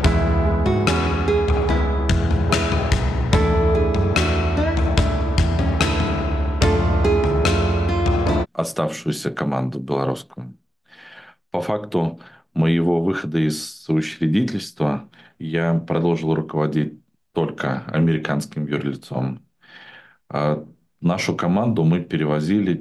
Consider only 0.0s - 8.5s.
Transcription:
0.03 0.62 E2 medium
0.03 1.24 E3 medium
0.03 0.43 G#3 medium
0.03 0.43 B3 medium
0.03 0.68 E4 medium
0.03 0.44 E4 medium
0.03 kick medium
0.03 floor tom medium
0.45 0.84 G#3 medium
0.45 0.85 B3 soft
0.45 0.85 E4 medium
0.66 0.85 G#2 medium
0.66 1.23 F#4 medium
0.66 floor tom soft
0.87 2.06 E2 medium
0.87 1.65 G#3 medium
0.87 1.65 B3 medium
0.87 1.65 C#4 medium
0.87 cross-stick medium
1.28 1.70 G#4 medium
1.48 floor tom medium
1.67 2.46 G#3 medium
1.67 2.47 B3 medium
1.67 2.47 E4 medium
1.67 2.89 E4 medium
1.67 floor tom medium
2.09 2.88 E2 medium
2.09 kick medium
2.31 floor tom soft
2.49 3.28 G#3 medium
2.49 3.28 B3 soft
2.49 3.29 E4 medium
2.49 cross-stick medium
2.72 floor tom medium
2.92 3.30 B1 medium
2.92 kick medium
3.32 3.91 E2 medium
3.32 4.52 E3 medium
3.32 3.71 A3 medium
3.32 3.72 D4 medium
3.32 3.72 E4 medium
3.32 3.74 A4 medium
3.32 kick medium
3.32 floor tom medium
3.73 4.12 A3 medium
3.73 4.13 D4 soft
3.73 4.13 E4 medium
3.73 4.16 G#4 medium
3.94 4.14 F#2 medium
3.94 floor tom medium
4.14 5.35 E2 medium
4.14 4.93 A3 medium
4.14 4.93 D4 medium
4.14 4.94 E4 medium
4.14 4.58 F#4 medium
4.14 cross-stick medium
4.57 5.59 E4 medium
4.77 floor tom medium
4.97 5.75 A3 medium
4.97 5.76 D4 medium
4.97 5.76 E4 medium
4.97 kick medium
4.97 floor tom medium
5.38 6.58 E2 medium
5.38 kick medium
5.59 6.17 C#4 medium
5.59 floor tom soft
5.79 6.58 D3 soft
5.79 6.57 A3 medium
5.79 6.58 E4 medium
5.79 cross-stick medium
6.00 floor tom medium
6.61 7.20 F2 medium
6.61 7.00 A3 medium
6.61 7.01 D4 medium
6.61 7.01 F4 medium
6.61 6.74 A4 medium
6.61 kick medium
6.61 floor tom medium
7.02 7.42 A3 medium
7.02 7.42 D4 medium
7.02 7.42 E4 medium
7.02 7.88 G#4 medium
7.23 7.43 D2 medium
7.23 floor tom medium
7.43 8.46 F2 medium
7.43 8.22 A3 medium
7.43 8.22 D4 medium
7.43 8.23 F4 medium
7.43 cross-stick medium
7.89 8.25 F4 medium
8.06 floor tom medium
8.25 8.46 F3 medium
8.25 8.46 A3 medium
8.25 8.46 D4 medium
8.25 8.46 E4 medium
8.25 floor tom medium

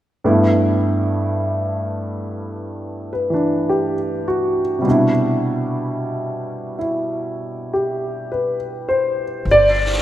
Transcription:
0.24 4.85 G2 soft
0.24 4.80 G3 soft
0.24 4.85 A3 soft
0.24 4.86 B3 soft
0.24 4.86 E4 soft
3.13 3.95 B4 soft
3.30 4.84 E3 soft
3.30 4.86 D4 soft
3.69 4.61 G4 soft
4.28 5.10 F#4 soft
4.79 9.43 C3 soft
4.79 9.44 G3 soft
4.85 9.46 B2 soft
4.85 9.47 D4 soft
4.90 6.77 E4 soft
6.79 9.47 E4 soft
7.73 8.56 G4 soft
8.32 9.23 B4 soft
8.89 9.71 C5 soft
9.45 10.01 G1 medium
9.45 brush sweep soft
9.51 10.01 D5 medium

